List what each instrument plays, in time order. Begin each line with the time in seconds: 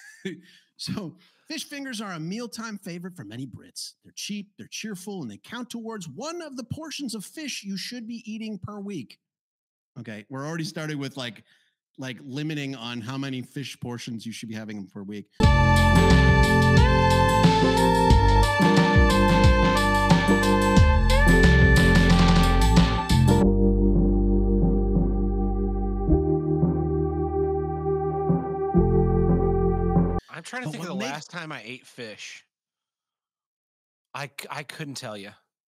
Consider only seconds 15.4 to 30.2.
Already playing: violin section A5
15.43 upright bass F1, harmonica D5, kick, closed hi-hat, tambourine
15.76 closed hi-hat, tambourine
15.93 reed electric piano F3 C4, snare, tambourine, triangle
15.97 reed electric piano G4 A4
16.10 upright bass C2, snare, closed hi-hat, tambourine
16.28 kick
16.43 upright bass F1, closed hi-hat, tambourine
16.62 closed hi-hat, tambourine
16.77 harmonica C5, kick, closed hi-hat, tambourine
17.10 closed hi-hat, tambourine
17.28 upright bass A1, tambourine, triangle
17.43 harmonica A4, snare, open hi-hat, tambourine
17.61 reed electric piano F3 C4 G4 C5, snare
17.77 harmonica A#4, closed hi-hat, tambourine
17.95 tambourine
18.10 upright bass G1, kick, closed hi-hat, tambourine
18.28 closed hi-hat
18.43 harmonica D5, closed hi-hat, tambourine
18.59 reed electric piano G3 D4, snare, tambourine
18.63 reed electric piano F4 A#4
18.76 harmonica G4 A#4 D5, snare, closed hi-hat, tambourine
18.95 kick
19.10 upright bass G1, harmonica C5, closed hi-hat, tambourine
19.28 snare, tambourine
19.44 kick, closed hi-hat, tambourine
19.63 snare
19.77 harmonica D5, closed hi-hat, tambourine
19.94 tambourine
20.09 harmonica G4 A#4 D5, snare, closed hi-hat, tambourine
20.28 reed electric piano G3 D4 F4 A#4, triangle
20.43 harmonica C5, closed hi-hat, tambourine
20.62 tambourine, triangle
20.77 upright bass F1, kick, closed hi-hat, tambourine
21.10 harmonica D5, closed hi-hat, tambourine
21.26 reed electric piano F3 C4, snare, tambourine, triangle
21.31 reed electric piano G4 A4
21.43 upright bass C2, snare, closed hi-hat, tambourine
21.62 kick
21.76 upright bass F1, snare, closed hi-hat, tambourine
21.95 snare, closed hi-hat, tambourine
22.10 harmonica G4, snare, closed hi-hat, tambourine
22.19 snare, closed hi-hat
22.28 snare, closed hi-hat
22.36 snare, closed hi-hat
22.43 tambourine
22.61 upright bass A1, closed hi-hat, tambourine, triangle
22.76 upright bass A1, snare, closed hi-hat, tambourine
23.09 upright bass F1, closed hi-hat, tambourine
23.28 reed electric piano G3 D4 F4 A#4, tambourine, triangle
23.41 upright bass G1, reed electric piano G3 D4, violin section G4, closed hi-hat
23.45 reed electric piano F4 A#4
23.62 closed hi-hat
23.76 closed hi-hat
23.95 snare
24.09 closed hi-hat
24.43 closed hi-hat
24.62 snare
24.76 closed hi-hat
24.95 snare
25.10 closed hi-hat
25.43 closed hi-hat
25.76 closed hi-hat
26.07 upright bass D#2, reed electric piano D#3 D#4, closed hi-hat
26.12 reed electric piano F4 G4
26.43 closed hi-hat
26.62 snare
26.76 closed hi-hat
27.10 closed hi-hat
27.28 closed hi-hat
27.43 closed hi-hat
27.76 closed hi-hat
28.10 open hi-hat
28.29 snare
28.43 closed hi-hat
28.74 upright bass F1, reed electric piano F3 F4, closed hi-hat
28.78 reed electric piano G4 A4
28.95 closed hi-hat
29.10 closed hi-hat
29.29 snare
29.43 closed hi-hat
29.77 closed hi-hat
29.96 snare
30.10 closed hi-hat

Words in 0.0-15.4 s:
so fish fingers are a mealtime favorite for many Brits. They're cheap, they're cheerful, and they count towards one of the portions of fish you should be eating per week. Okay, we're already starting with like like limiting on how many fish portions you should be having per week.